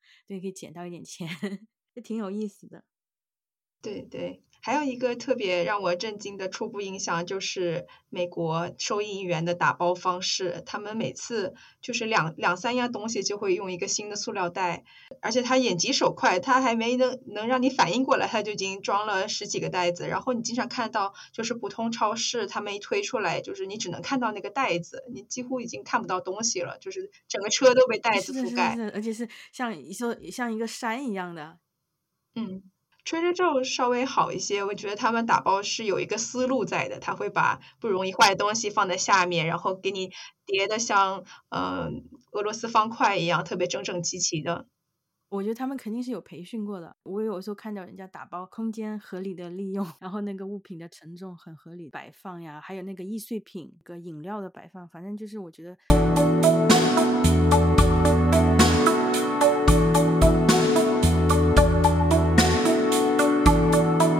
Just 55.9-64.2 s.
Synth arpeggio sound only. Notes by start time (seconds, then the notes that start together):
55.90 D4
56.17 D4
56.44 E4
56.71 F#4
56.97 E4
57.52 D4
57.78 D4
58.05 D4
58.33 E4
58.60 F#4
58.87 E4
59.41 D4
59.68 D4
59.95 D4
60.22 E4
60.49 F#4
60.76 E4
61.30 D4
61.57 D4
61.84 D4
62.11 E4
62.38 F#4
62.65 E4
63.19 D4
63.46 D4
63.73 D4
64.00 E4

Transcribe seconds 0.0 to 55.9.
对，可以捡到一点钱，也挺有意思的。对对，还有一个特别让我震惊的初步印象就是美国收银员的打包方式，他们每次就是两两三样东西就会用一个新的塑料袋，而且他眼疾手快，他还没能能让你反应过来，他就已经装了十几个袋子。然后你经常看到，就是普通超市他们一推出来，就是你只能看到那个袋子，你几乎已经看不到东西了，就是整个车都被袋子覆盖，而且是像一座像一个山一样的，嗯。Trader Joe 稍微好一些，我觉得他们打包是有一个思路在的，他会把不容易坏的东西放在下面，然后给你 叠的像嗯俄罗斯方块一样，特别整整齐齐的。我觉得他们肯定是有培训过的。我有时候看到人家打包，空间合理的利用，然后那个物品的承重很合理摆放呀，还有那个易碎品、个饮料的摆放，反正就是我觉得